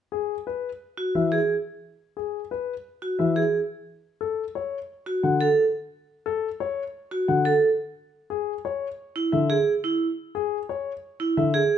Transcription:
0.12 0.34 G#4 soft
0.47 0.69 B4 soft
0.97 1.20 F#4 soft
1.15 1.37 E3 soft
1.15 1.37 E5 soft
1.32 1.54 G#4 medium
2.17 2.39 G#4 soft
2.51 2.73 B4 soft
3.02 3.24 F#4 soft
3.19 3.41 E3 soft
3.19 3.41 E5 soft
3.36 3.58 G#4 medium
4.21 4.43 A4 soft
4.55 4.77 C#5 soft
5.06 5.29 F#4 soft
5.23 5.46 D3 soft
5.23 5.46 F#5 soft
5.41 5.63 A4 medium
6.26 6.48 A4 medium
6.60 6.82 C#5 soft
7.11 7.33 F#4 soft
7.28 7.50 D3 soft
7.28 7.50 F#5 soft
7.45 7.67 A4 medium
8.30 8.52 G#4 medium
8.65 8.87 C#5 soft
9.16 9.38 E4 medium
9.32 9.55 D3 soft
9.32 9.55 E5 medium
9.50 9.72 G#4 medium
9.84 10.06 E4 medium
10.35 10.57 G#4 medium
10.69 10.91 C#5 soft
11.20 11.42 E4 soft
11.37 11.59 D3 soft
11.37 11.59 E5 medium
11.54 11.76 G#4 medium

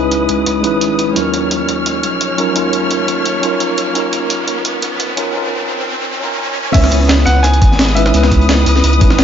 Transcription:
0.00 0.28 C#2 loud
0.00 0.61 G#3 medium
0.00 0.62 C#4 medium
0.00 0.64 D#4 medium
0.00 0.65 E4 medium
0.00 0.67 B4 loud
0.00 1.12 B4 medium
0.00 1.12 D#6 medium
0.00 riser medium
0.11 closed hi-hat medium
0.29 0.45 C#2 medium
0.29 closed hi-hat medium
0.46 0.65 C#2 medium
0.46 closed hi-hat medium
0.61 1.15 G#1 medium
0.61 1.13 G#3 medium
0.61 1.13 C#4 medium
0.61 1.14 D#4 medium
0.61 closed hi-hat medium
0.65 1.15 E4 medium
0.65 1.16 B4 loud
0.81 closed hi-hat medium
0.99 closed hi-hat medium
1.13 1.67 D#2 loud
1.13 2.35 F#3 medium
1.13 2.36 C#4 medium
1.13 2.36 D#4 medium
1.13 5.31 C#5 medium
1.13 5.31 F6 medium
1.13 closed hi-hat medium
1.18 2.37 F4 medium
1.18 2.38 A#4 medium
1.34 closed hi-hat medium
1.51 closed hi-hat medium
1.69 2.05 D#2 medium
1.69 closed hi-hat medium
1.86 closed hi-hat medium
2.03 2.54 A#1 medium
2.03 closed hi-hat medium
2.21 closed hi-hat medium
2.37 2.51 F#3 medium
2.37 2.53 C#4 medium
2.37 2.54 D#4 medium
2.37 2.54 F4 medium
2.37 2.54 A#4 loud
2.37 closed hi-hat medium
2.53 3.07 D#2 loud
2.53 3.39 F#3 medium
2.53 3.40 C#4 medium
2.53 3.41 D#4 medium
2.53 closed hi-hat medium
2.57 3.42 F4 medium
2.57 3.42 A#4 medium
2.73 closed hi-hat medium
2.91 closed hi-hat medium
3.08 3.24 D#2 medium
3.08 closed hi-hat medium
3.25 3.45 D#2 medium
3.25 closed hi-hat medium
3.40 3.94 A#1 loud
3.40 3.91 F#3 medium
3.40 3.93 C#4 medium
3.40 3.93 D#4 medium
3.40 closed hi-hat medium
3.44 3.94 F4 medium
3.44 3.95 A#4 loud
3.60 closed hi-hat medium
3.78 closed hi-hat medium
3.92 4.46 D#2 loud
3.92 5.14 F#3 medium
3.92 5.15 C#4 medium
3.92 5.15 D#4 medium
3.92 closed hi-hat medium
3.97 5.16 F4 medium
3.97 5.17 A#4 medium
4.13 closed hi-hat medium
4.30 closed hi-hat loud
4.48 4.84 D#2 loud
4.48 closed hi-hat medium
4.65 closed hi-hat medium
4.82 5.33 A#1 medium
4.82 closed hi-hat medium
5.00 closed hi-hat loud
5.16 5.31 F#3 medium
5.16 5.32 C#4 medium
5.16 5.33 D#4 medium
5.16 5.33 F4 medium
5.16 5.34 A#4 loud
5.16 closed hi-hat medium
5.32 6.18 F#3 medium
5.32 6.19 C#4 medium
5.32 6.20 D#4 medium
5.36 6.21 F4 medium
5.36 6.21 A#4 medium
6.19 6.71 F#3 medium
6.19 6.72 C#4 medium
6.19 6.72 D#4 medium
6.23 6.73 F4 medium
6.23 6.74 A#4 loud
6.71 7.25 C#2 loud
6.71 7.93 G#3 medium
6.71 7.95 B3 medium
6.71 7.94 C#4 medium
6.71 9.23 B4 medium
6.71 7.22 E5 medium
6.71 9.23 D#6 medium
6.71 kick loud
6.71 closed hi-hat loud
6.71 crash loud
6.76 7.95 E4 medium
6.76 7.96 B4 medium
6.84 snare soft
6.91 closed hi-hat medium
7.09 snare loud
7.09 closed hi-hat loud
7.09 closed hi-hat medium
7.19 snare soft
7.26 7.63 C#2 medium
7.26 7.44 F#5 loud
7.26 snare soft
7.26 closed hi-hat medium
7.43 7.97 G#5 loud
7.43 snare soft
7.43 closed hi-hat medium
7.43 closed hi-hat loud
7.53 closed hi-hat soft
7.62 8.13 G#1 medium
7.62 kick loud
7.62 closed hi-hat medium
7.72 snare soft
7.79 snare loud
7.79 closed hi-hat medium
7.88 snare medium
7.88 closed hi-hat soft
7.95 8.10 G#3 medium
7.95 8.11 C#4 medium
7.95 8.12 D#4 medium
7.95 8.12 E4 medium
7.95 8.13 B4 loud
7.95 8.44 E5 medium
7.95 closed hi-hat medium
8.06 snare medium
8.11 8.65 C#2 loud
8.11 8.97 G#3 medium
8.11 8.99 B3 medium
8.11 8.98 C#4 medium
8.11 closed hi-hat medium
8.15 9.00 E4 medium
8.15 9.01 B4 medium
8.23 snare medium
8.23 snare soft
8.31 kick medium
8.31 closed hi-hat medium
8.41 closed hi-hat soft
8.49 snare loud
8.49 closed hi-hat medium
8.66 8.82 C#2 loud
8.66 closed hi-hat medium
8.66 open hi-hat medium
8.76 snare soft
8.84 9.03 C#2 medium
8.84 closed hi-hat medium
8.93 closed hi-hat soft
8.98 9.18 G#1 loud
8.98 9.23 G#3 medium
8.98 9.23 C#4 medium
8.98 9.23 D#4 medium
8.98 kick loud
8.98 closed hi-hat medium
9.03 9.23 E4 medium
9.03 9.23 B4 loud
9.10 snare soft
9.10 snare medium
9.18 9.23 G#1 medium
9.18 snare loud
9.18 closed hi-hat medium
9.18 open hi-hat medium

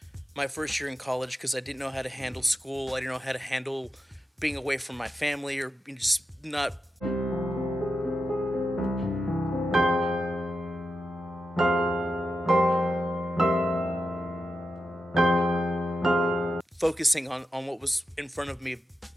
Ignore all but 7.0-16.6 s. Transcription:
7.00 8.74 C2 soft
7.00 9.27 C5 medium
7.05 7.45 C3 soft
7.32 7.71 F3 soft
7.56 7.96 C4 soft
7.81 8.20 G#4 soft
8.05 8.44 C4 soft
8.29 8.69 G#4 soft
8.54 8.78 C4 soft
8.78 9.73 C2 soft
9.02 9.42 G2 soft
9.28 9.67 E3 soft
9.53 9.72 C4 soft
9.71 11.55 F2 medium
9.71 11.55 F3 soft
9.71 11.56 C4 soft
9.71 11.56 G#4 soft
9.71 11.56 G5 medium
9.71 11.56 C6 medium
9.71 11.60 G6 medium
11.56 12.44 F2 medium
11.56 12.46 F3 soft
11.56 12.47 C4 soft
11.56 12.47 G#4 soft
11.56 12.46 F5 medium
11.56 12.46 C6 medium
11.56 12.49 F6 medium
12.46 13.35 F2 medium
12.46 13.36 G3 soft
12.46 13.37 C4 soft
12.46 13.38 A#4 soft
12.46 13.37 C5 medium
12.46 13.37 G5 medium
12.46 13.39 C6 medium
13.37 15.13 F2 medium
13.37 15.13 G3 soft
13.37 15.14 C4 soft
13.37 15.15 A#4 soft
13.37 14.71 E5 medium
13.37 14.71 C6 medium
13.37 14.74 E6 medium
15.14 16.01 F2 medium
15.14 16.02 F3 soft
15.14 16.03 C4 soft
15.14 16.04 G#4 soft
15.14 16.03 G5 medium
15.14 16.03 C6 medium
15.14 16.06 G6 medium
16.02 16.61 F2 soft
16.02 16.61 F3 soft
16.02 16.61 C4 soft
16.02 16.61 F5 medium
16.02 16.61 C6 medium
16.02 16.61 F6 medium
16.06 16.61 G#4 soft

